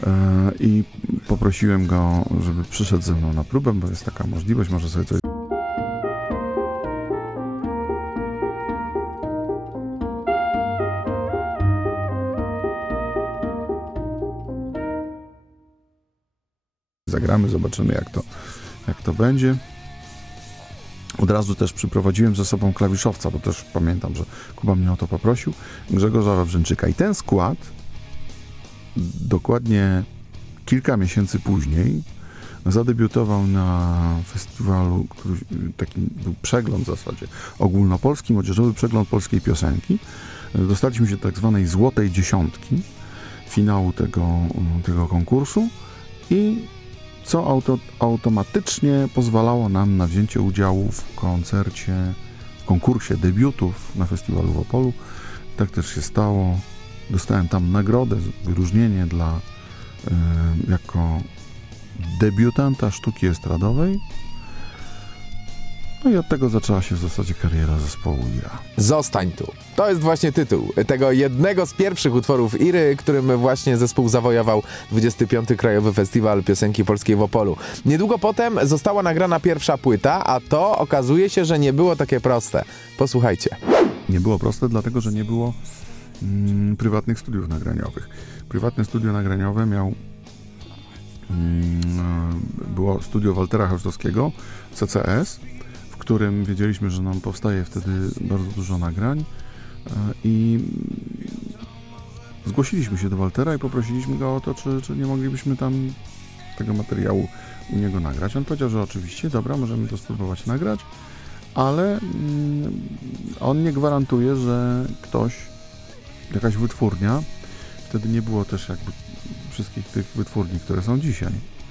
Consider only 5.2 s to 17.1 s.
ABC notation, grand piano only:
X:1
M:9/8
L:1/8
Q:3/8=76
K:Eb
V:1 name="Grand piano"
B, G B, G B, G E G C | B, G B, G B, G E G C | B, G B, G B, G E G C | B, G B, G B, G E G C |
E z8 |]